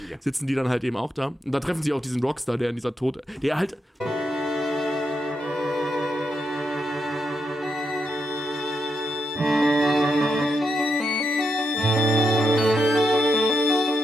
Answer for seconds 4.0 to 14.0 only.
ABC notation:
X:1
M:12/8
L:1/16
Q:3/8=48
K:D
V:1 name="Violin"
e6 d8- d2 b'2 a'4 a'2- | a'6 b'2 c'' b' a'6 f' g' a'6 |]
V:2 name="Viola"
F6 F16- F z | z12 A12 |]
V:3 name="Violin"
A6 B4 A6 F2 A6 | A, D F D A, D F D A, D F D A, D F D A, D F D A, D F D |]
V:4 name="Cello" clef=bass
D,16- D,6- D, z | D,6 z6 A,,6 z6 |]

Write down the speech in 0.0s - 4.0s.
sitzen die dann halt eben auch da. Und da treffen sie auch diesen Rockstar, der in dieser Tod, der halt,